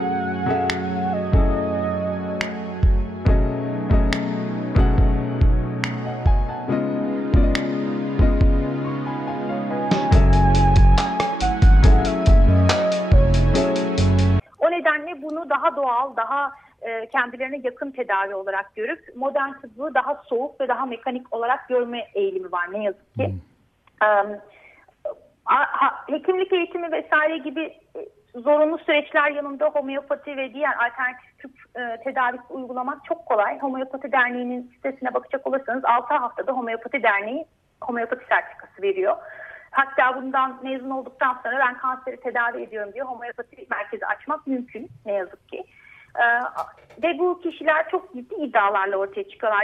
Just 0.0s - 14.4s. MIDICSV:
0, 0, Header, 1, 6, 480
1, 0, Start_track
1, 0, Tempo, 857143
1, 1828, Time_signature, 4, 2, 24, 8
1, 8062, End_track
2, 0, Start_track
2, 0, Title_t, "Soft synth lead"
2, 0, Program_c, 0, 80
2, 0, Note_on_c, 0, 78, 115
2, 631, Note_on_c, 0, 75, 101
2, 640, Note_off_c, 0, 78, 0
2, 1590, Note_off_c, 0, 75, 0
2, 5436, Note_on_c, 0, 80, 122
2, 6370, Note_off_c, 0, 80, 0
2, 6393, Note_on_c, 0, 78, 109
2, 6756, Note_on_c, 0, 76, 91
2, 6765, Note_off_c, 0, 78, 0
2, 6995, Note_on_c, 0, 75, 98
2, 7003, Note_off_c, 0, 76, 0
2, 7353, Note_on_c, 0, 73, 90
2, 7362, Note_off_c, 0, 75, 0
2, 7831, Note_off_c, 0, 73, 0
2, 8062, End_track
3, 0, Start_track
3, 0, Title_t, "Grand piano"
3, 0, Program_c, 1, 0
3, 0, Control_c, 1, 64, 127
3, 0, Note_on_c, 1, 54, 68
3, 0, Note_on_c, 1, 61, 58
3, 0, Note_on_c, 1, 68, 57
3, 0, Note_on_c, 1, 69, 60
3, 0, Note_on_c, 1, 78, 78
3, 245, Note_off_c, 1, 54, 0
3, 248, Note_off_c, 1, 61, 0
3, 251, Note_off_c, 1, 68, 0
3, 254, Note_off_c, 1, 69, 0
3, 257, Note_off_c, 1, 78, 0
3, 258, Note_on_c, 1, 54, 76
3, 264, Note_on_c, 1, 61, 74
3, 271, Note_on_c, 1, 68, 73
3, 276, Note_on_c, 1, 69, 72
3, 282, Note_on_c, 1, 76, 87
3, 719, Note_off_c, 1, 54, 0
3, 722, Note_off_c, 1, 61, 0
3, 725, Note_off_c, 1, 68, 0
3, 728, Note_off_c, 1, 69, 0
3, 731, Note_off_c, 1, 76, 0
3, 741, Note_on_c, 1, 54, 67
3, 747, Note_on_c, 1, 61, 65
3, 752, Note_on_c, 1, 68, 65
3, 758, Note_on_c, 1, 69, 67
3, 764, Note_on_c, 1, 64, 79
3, 1656, Note_off_c, 1, 54, 0
3, 1660, Note_off_c, 1, 61, 0
3, 1662, Note_off_c, 1, 68, 0
3, 1665, Note_off_c, 1, 69, 0
3, 1668, Note_off_c, 1, 64, 0
3, 1821, Note_on_c, 1, 47, 77
3, 1826, Note_on_c, 1, 54, 73
3, 1830, Note_on_c, 1, 57, 72
3, 1836, Control_c, 1, 64, 0
3, 1836, Note_on_c, 1, 61, 74
3, 1839, Note_on_c, 1, 68, 77
3, 1844, Note_on_c, 1, 75, 90
3, 1928, Control_c, 1, 64, 127
3, 2167, Note_off_c, 1, 47, 0
3, 2169, Note_off_c, 1, 54, 0
3, 2171, Note_off_c, 1, 57, 0
3, 2174, Note_off_c, 1, 61, 0
3, 2176, Note_off_c, 1, 68, 0
3, 2178, Note_off_c, 1, 75, 0
3, 2181, Note_on_c, 1, 47, 78
3, 2185, Note_on_c, 1, 54, 74
3, 2190, Note_on_c, 1, 57, 75
3, 2195, Note_on_c, 1, 61, 72
3, 2200, Note_on_c, 1, 68, 75
3, 2203, Note_on_c, 1, 75, 88
3, 2641, Note_off_c, 1, 47, 0
3, 2643, Note_off_c, 1, 54, 0
3, 2645, Note_off_c, 1, 57, 0
3, 2648, Note_off_c, 1, 61, 0
3, 2650, Note_off_c, 1, 68, 0
3, 2652, Note_off_c, 1, 75, 0
3, 2659, Note_on_c, 1, 47, 87
3, 2664, Note_on_c, 1, 54, 80
3, 2668, Note_on_c, 1, 57, 83
3, 2673, Note_on_c, 1, 61, 78
3, 2677, Note_on_c, 1, 68, 77
3, 2682, Note_on_c, 1, 78, 95
3, 3275, Note_off_c, 1, 78, 0
3, 3391, Note_on_c, 1, 78, 60
3, 3395, Note_on_c, 1, 75, 51
3, 3504, Note_off_c, 1, 78, 0
3, 3506, Note_off_c, 1, 75, 0
3, 3511, Note_on_c, 1, 80, 66
3, 3575, Note_off_c, 1, 47, 0
3, 3578, Note_off_c, 1, 54, 0
3, 3580, Note_off_c, 1, 57, 0
3, 3583, Note_off_c, 1, 61, 0
3, 3585, Note_off_c, 1, 68, 0
3, 3624, Note_off_c, 1, 80, 0
3, 3632, Note_on_c, 1, 81, 61
3, 3636, Note_on_c, 1, 78, 49
3, 3741, Note_on_c, 1, 49, 80
3, 3746, Note_on_c, 1, 56, 74
3, 3753, Note_on_c, 1, 59, 75
3, 3756, Control_c, 1, 64, 0
3, 3759, Note_on_c, 1, 65, 74
3, 3764, Note_on_c, 1, 75, 92
3, 3849, Control_c, 1, 64, 127
3, 3858, Note_off_c, 1, 81, 0
3, 3860, Note_off_c, 1, 78, 0
3, 4087, Note_off_c, 1, 49, 0
3, 4089, Note_off_c, 1, 56, 0
3, 4092, Note_off_c, 1, 59, 0
3, 4095, Note_off_c, 1, 65, 0
3, 4098, Note_off_c, 1, 75, 0
3, 4102, Note_on_c, 1, 49, 81
3, 4107, Note_on_c, 1, 56, 76
3, 4113, Note_on_c, 1, 59, 77
3, 4119, Note_on_c, 1, 65, 74
3, 4124, Note_on_c, 1, 74, 73
3, 4153, Note_off_c, 1, 74, 0
3, 4160, Note_on_c, 1, 75, 88
3, 4561, Note_off_c, 1, 49, 0
3, 4564, Note_off_c, 1, 56, 0
3, 4567, Note_off_c, 1, 59, 0
3, 4570, Note_off_c, 1, 65, 0
3, 4582, Note_on_c, 1, 49, 85
3, 4588, Note_on_c, 1, 56, 78
3, 4590, Note_off_c, 1, 75, 0
3, 4594, Note_on_c, 1, 59, 76
3, 4599, Note_on_c, 1, 65, 78
3, 4606, Note_on_c, 1, 75, 93
3, 4954, Note_on_c, 1, 85, 57
3, 4957, Note_off_c, 1, 75, 0
3, 5065, Note_off_c, 1, 85, 0
3, 5072, Note_on_c, 1, 83, 63
3, 5076, Note_on_c, 1, 80, 58
3, 5184, Note_off_c, 1, 83, 0
3, 5185, Note_off_c, 1, 80, 0
3, 5194, Note_on_c, 1, 80, 63
3, 5196, Note_on_c, 1, 77, 51
3, 5305, Note_off_c, 1, 77, 0
3, 5305, Note_off_c, 1, 80, 0
3, 5314, Note_on_c, 1, 77, 66
3, 5316, Note_on_c, 1, 73, 52
3, 5425, Note_off_c, 1, 77, 0
3, 5427, Note_off_c, 1, 73, 0
3, 5432, Note_on_c, 1, 75, 61
3, 5436, Note_on_c, 1, 71, 55
3, 5497, Note_off_c, 1, 49, 0
3, 5500, Note_off_c, 1, 56, 0
3, 5503, Note_off_c, 1, 59, 0
3, 5505, Note_off_c, 1, 65, 0
3, 5544, Note_off_c, 1, 75, 0
3, 5546, Note_off_c, 1, 71, 0
3, 5553, Note_on_c, 1, 73, 58
3, 5661, Note_on_c, 1, 54, 75
3, 5666, Note_on_c, 1, 61, 69
3, 5672, Note_on_c, 1, 68, 71
3, 5675, Control_c, 1, 64, 0
3, 5678, Note_on_c, 1, 69, 70
3, 5684, Note_on_c, 1, 76, 84
3, 5770, Control_c, 1, 64, 127
3, 5779, Note_off_c, 1, 73, 0
3, 6576, Note_off_c, 1, 54, 0
3, 6579, Note_off_c, 1, 61, 0
3, 6582, Note_off_c, 1, 68, 0
3, 6585, Note_off_c, 1, 69, 0
3, 6588, Note_off_c, 1, 76, 0
3, 6623, Note_on_c, 1, 54, 76
3, 6628, Note_on_c, 1, 61, 74
3, 6634, Note_on_c, 1, 68, 75
3, 6640, Note_on_c, 1, 69, 71
3, 6646, Note_on_c, 1, 64, 87
3, 7537, Note_off_c, 1, 54, 0
3, 7540, Note_off_c, 1, 61, 0
3, 7543, Note_off_c, 1, 68, 0
3, 7546, Note_off_c, 1, 69, 0
3, 7549, Note_off_c, 1, 64, 0
3, 7580, Note_on_c, 1, 54, 79
3, 7585, Note_on_c, 1, 61, 70
3, 7592, Note_on_c, 1, 68, 75
3, 7598, Note_on_c, 1, 69, 72
3, 7603, Note_on_c, 1, 76, 87
3, 8062, Note_off_c, 1, 54, 0
3, 8062, Note_off_c, 1, 61, 0
3, 8062, Note_off_c, 1, 68, 0
3, 8062, Note_off_c, 1, 69, 0
3, 8062, Note_off_c, 1, 76, 0
3, 8062, End_track
4, 0, Start_track
4, 0, Title_t, "Analog synth pad"
4, 0, Program_c, 2, 89
4, 0, Note_on_c, 2, 42, 65
4, 0, Note_on_c, 2, 54, 64
4, 0, Note_on_c, 2, 57, 59
4, 0, Note_on_c, 2, 66, 61
4, 0, Note_on_c, 2, 80, 72
4, 1806, Note_off_c, 2, 42, 0
4, 1809, Note_off_c, 2, 66, 0
4, 1830, Note_on_c, 2, 47, 65
4, 1831, Note_on_c, 2, 61, 61
4, 1831, Note_on_c, 2, 63, 63
4, 3725, Note_off_c, 2, 54, 0
4, 3726, Note_off_c, 2, 57, 0
4, 3726, Note_off_c, 2, 80, 0
4, 3730, Note_off_c, 2, 47, 0
4, 3730, Note_off_c, 2, 61, 0
4, 3731, Note_off_c, 2, 63, 0
4, 3747, Note_on_c, 2, 59, 61
4, 3747, Note_on_c, 2, 63, 60
4, 3747, Note_on_c, 2, 65, 80
4, 3748, Note_on_c, 2, 56, 62
4, 3749, Note_on_c, 2, 49, 72
4, 5648, Note_off_c, 2, 63, 0
4, 5649, Note_off_c, 2, 49, 0
4, 5649, Note_off_c, 2, 56, 0
4, 5649, Note_off_c, 2, 59, 0
4, 5649, Note_off_c, 2, 65, 0
4, 5668, Note_on_c, 2, 54, 77
4, 5668, Note_on_c, 2, 57, 77
4, 5668, Note_on_c, 2, 61, 66
4, 5668, Note_on_c, 2, 80, 68
4, 5669, Note_on_c, 2, 64, 69
4, 8062, Note_off_c, 2, 54, 0
4, 8062, Note_off_c, 2, 57, 0
4, 8062, Note_off_c, 2, 61, 0
4, 8062, Note_off_c, 2, 64, 0
4, 8062, Note_off_c, 2, 80, 0
4, 8062, End_track
5, 0, Start_track
5, 0, Title_t, "Analog synth bass"
5, 0, Program_c, 3, 38
5, 5669, Note_on_c, 3, 30, 99
5, 6126, Note_off_c, 3, 30, 0
5, 6390, Note_on_c, 3, 32, 54
5, 6437, Note_off_c, 3, 32, 0
5, 6508, Note_on_c, 3, 32, 99
5, 6728, Note_off_c, 3, 32, 0
5, 6872, Note_on_c, 3, 30, 94
5, 6980, Note_off_c, 3, 30, 0
5, 6989, Note_on_c, 3, 42, 102
5, 7099, Note_off_c, 3, 42, 0
5, 7345, Note_on_c, 3, 29, 94
5, 7566, Note_off_c, 3, 29, 0
5, 7829, Note_on_c, 3, 30, 101
5, 8048, Note_off_c, 3, 30, 0
5, 8062, End_track
6, 0, Start_track
6, 0, Title_t, "Drums"
6, 390, Note_on_c, 9, 26, 98
6, 446, Note_off_c, 9, 26, 0
6, 747, Note_on_c, 9, 36, 85
6, 803, Note_off_c, 9, 36, 0
6, 1350, Note_on_c, 9, 26, 113
6, 1406, Note_off_c, 9, 26, 0
6, 1585, Note_on_c, 9, 36, 80
6, 1641, Note_off_c, 9, 36, 0
6, 1828, Note_on_c, 9, 36, 104
6, 1884, Note_off_c, 9, 36, 0
6, 2189, Note_on_c, 9, 36, 85
6, 2245, Note_off_c, 9, 36, 0
6, 2311, Note_on_c, 9, 26, 110
6, 2367, Note_off_c, 9, 26, 0
6, 2668, Note_on_c, 9, 36, 93
6, 2724, Note_off_c, 9, 36, 0
6, 2789, Note_on_c, 9, 36, 86
6, 2845, Note_off_c, 9, 36, 0
6, 3032, Note_on_c, 9, 36, 84
6, 3088, Note_off_c, 9, 36, 0
6, 3269, Note_on_c, 9, 26, 119
6, 3325, Note_off_c, 9, 26, 0
6, 3504, Note_on_c, 9, 36, 77
6, 3560, Note_off_c, 9, 36, 0
6, 4109, Note_on_c, 9, 36, 84
6, 4165, Note_off_c, 9, 36, 0
6, 4229, Note_on_c, 9, 26, 102
6, 4285, Note_off_c, 9, 26, 0
6, 4588, Note_on_c, 9, 36, 88
6, 4644, Note_off_c, 9, 36, 0
6, 4709, Note_on_c, 9, 36, 91
6, 4765, Note_off_c, 9, 36, 0
6, 5552, Note_on_c, 9, 38, 78
6, 5608, Note_off_c, 9, 38, 0
6, 5669, Note_on_c, 9, 36, 124
6, 5670, Note_on_c, 9, 42, 77
6, 5725, Note_off_c, 9, 36, 0
6, 5726, Note_off_c, 9, 42, 0
6, 5784, Note_on_c, 9, 42, 45
6, 5840, Note_off_c, 9, 42, 0
6, 5906, Note_on_c, 9, 42, 69
6, 5962, Note_off_c, 9, 42, 0
6, 6024, Note_on_c, 9, 42, 47
6, 6030, Note_on_c, 9, 36, 96
6, 6080, Note_off_c, 9, 42, 0
6, 6086, Note_off_c, 9, 36, 0
6, 6148, Note_on_c, 9, 42, 80
6, 6150, Note_on_c, 9, 39, 116
6, 6204, Note_off_c, 9, 42, 0
6, 6206, Note_off_c, 9, 39, 0
6, 6271, Note_on_c, 9, 37, 98
6, 6273, Note_on_c, 9, 42, 59
6, 6327, Note_off_c, 9, 37, 0
6, 6329, Note_off_c, 9, 42, 0
6, 6387, Note_on_c, 9, 42, 76
6, 6443, Note_off_c, 9, 42, 0
6, 6508, Note_on_c, 9, 42, 53
6, 6509, Note_on_c, 9, 36, 106
6, 6564, Note_off_c, 9, 42, 0
6, 6565, Note_off_c, 9, 36, 0
6, 6629, Note_on_c, 9, 42, 80
6, 6630, Note_on_c, 9, 36, 101
6, 6685, Note_off_c, 9, 42, 0
6, 6686, Note_off_c, 9, 36, 0
6, 6747, Note_on_c, 9, 42, 60
6, 6803, Note_off_c, 9, 42, 0
6, 6865, Note_on_c, 9, 42, 63
6, 6873, Note_on_c, 9, 36, 101
6, 6921, Note_off_c, 9, 42, 0
6, 6929, Note_off_c, 9, 36, 0
6, 7111, Note_on_c, 9, 39, 127
6, 7111, Note_on_c, 9, 42, 77
6, 7167, Note_off_c, 9, 39, 0
6, 7167, Note_off_c, 9, 42, 0
6, 7234, Note_on_c, 9, 42, 55
6, 7290, Note_off_c, 9, 42, 0
6, 7346, Note_on_c, 9, 36, 89
6, 7402, Note_off_c, 9, 36, 0
6, 7470, Note_on_c, 9, 42, 71
6, 7526, Note_off_c, 9, 42, 0
6, 7589, Note_on_c, 9, 42, 76
6, 7645, Note_off_c, 9, 42, 0
6, 7704, Note_on_c, 9, 42, 45
6, 7760, Note_off_c, 9, 42, 0
6, 7827, Note_on_c, 9, 42, 70
6, 7883, Note_off_c, 9, 42, 0
6, 7944, Note_on_c, 9, 42, 47
6, 8000, Note_off_c, 9, 42, 0
6, 8062, End_track
0, 0, End_of_file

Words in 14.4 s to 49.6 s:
O nedenle bunu daha doğal, daha e, kendilerine yakın tedavi olarak görüp modern tıbbı daha soğuk ve daha mekanik olarak görme eğilimi var ne yazık ki. Hmm. Um, hekimlik eğitimi vesaire gibi e, zorunlu süreçler yanında homeopati ve diğer alternatif tıp e, tedavisi uygulamak çok kolay. Homeopati Derneği'nin sitesine bakacak olursanız 6 haftada Homeopati Derneği homeopati sertifikası veriyor. Hatta bundan mezun olduktan sonra ben kanseri tedavi ediyorum diye homeopati merkezi açmak mümkün ne yazık ki. Ee, ve bu kişiler çok ciddi iddialarla ortaya çıkıyorlar.